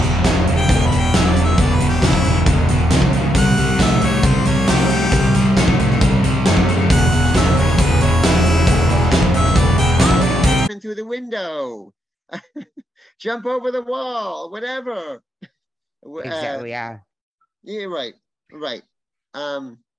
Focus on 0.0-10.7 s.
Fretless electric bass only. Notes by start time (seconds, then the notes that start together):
0.04 E1
0.24 E1
0.50 E1
0.70 E1
0.94 E1
1.15 E1
1.58 E1
1.81 E1
2.02 E1
2.25 E1
2.47 E1
2.70 E1
2.91 C#2
3.35 C2
3.58 C2
3.80 C2
4.02 C2
4.24 C2
4.47 C2
4.69 C2
5.12 C2
5.35 C2
5.57 C2
5.79 C2
6.02 C2
6.24 C2
6.48 F#2
6.91 E1
7.14 E1
7.35 E1
7.58 E1
7.79 E1
8.03 E1
8.24 E1
8.68 E1
8.91 E1
9.12 E1
9.36 E1
9.56 E1
9.80 E1
10.02 B1
10.45 C2